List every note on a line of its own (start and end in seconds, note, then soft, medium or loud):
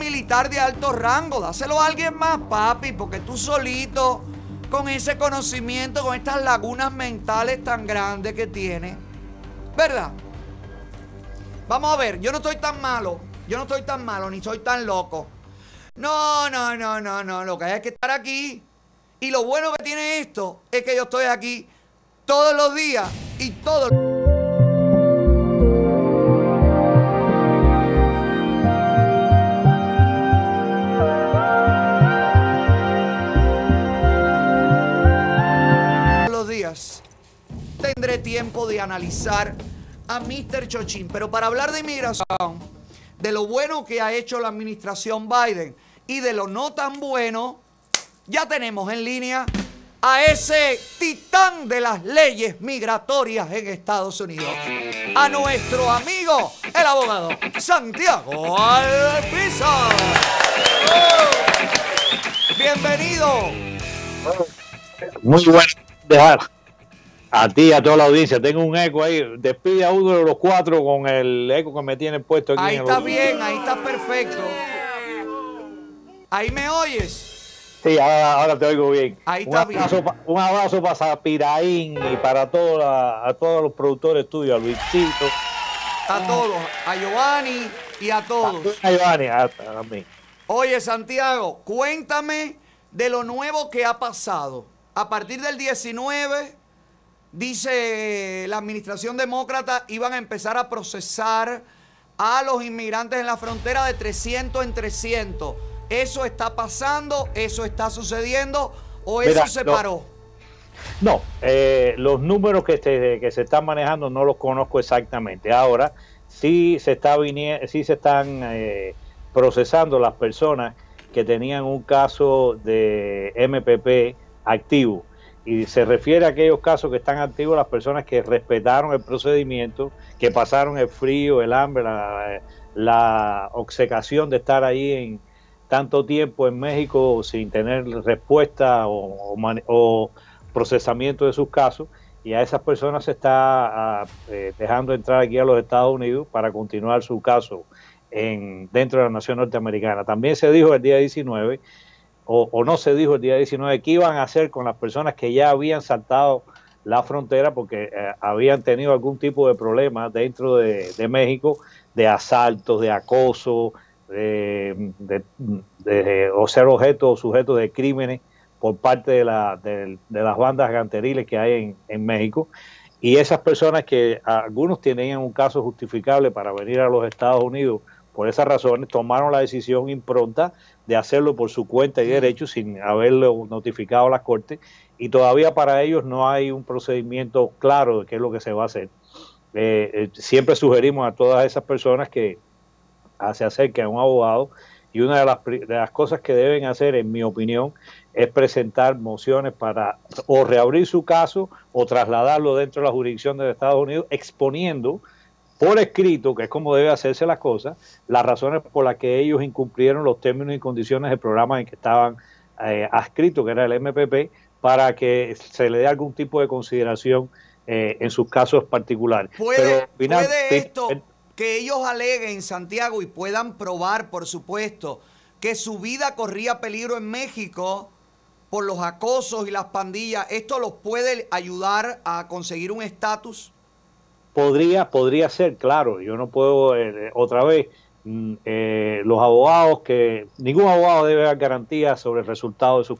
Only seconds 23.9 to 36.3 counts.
23.90 28.63 C3 medium
23.90 24.16 C3 medium
23.90 28.63 F3 medium
23.90 25.40 C4 medium
23.90 24.75 F4 medium
23.90 25.40 A4 medium
23.90 24.27 C5 loud
24.25 24.41 D#2 medium
24.25 25.62 D5 loud
24.51 30.16 A#3 medium
24.59 24.75 C3 medium
24.66 30.33 G4 medium
24.93 25.02 G3 loud
25.18 28.64 D#4 medium
25.26 25.42 C2 medium
25.60 25.84 C2 medium
25.60 25.95 A#4 medium
25.94 26.63 C5 loud
26.28 26.52 C3 medium
26.61 26.77 D#2 medium
26.61 27.29 D5 medium
26.95 27.11 C3 medium
27.28 27.38 G3 medium
27.62 27.78 C2 medium
27.96 28.20 C2 medium
28.63 28.88 G2 medium
28.63 36.27 G3 medium
28.63 29.61 F5 loud
28.97 29.13 A#2 medium
29.29 29.47 G2 medium
29.29 36.27 C4 medium
29.65 29.74 D3 loud
29.65 31.01 G5 loud
29.79 36.27 F4 medium
29.98 30.14 G2 medium
30.32 30.56 G2 medium
30.37 34.03 A#4 medium
30.99 31.24 G2 medium
30.99 31.33 D#5 medium
31.33 31.49 A#2 medium
31.33 31.97 F5 loud
31.67 31.83 G2 medium
32.01 32.10 D3 loud
32.01 32.64 G5 medium
32.34 32.50 G2 medium
32.68 32.92 G2 medium
33.35 33.51 C2 loud
33.69 33.93 F2 medium
34.03 34.27 D2 medium
34.03 36.27 D3 medium
34.03 35.06 F5 loud
34.70 34.94 D3 medium
35.04 35.20 F2 medium
35.04 35.39 G5 loud
35.38 35.54 D3 medium
35.38 36.05 A5 loud
35.71 35.87 D3 medium
36.05 36.21 D2 medium
36.05 36.27 A5 loud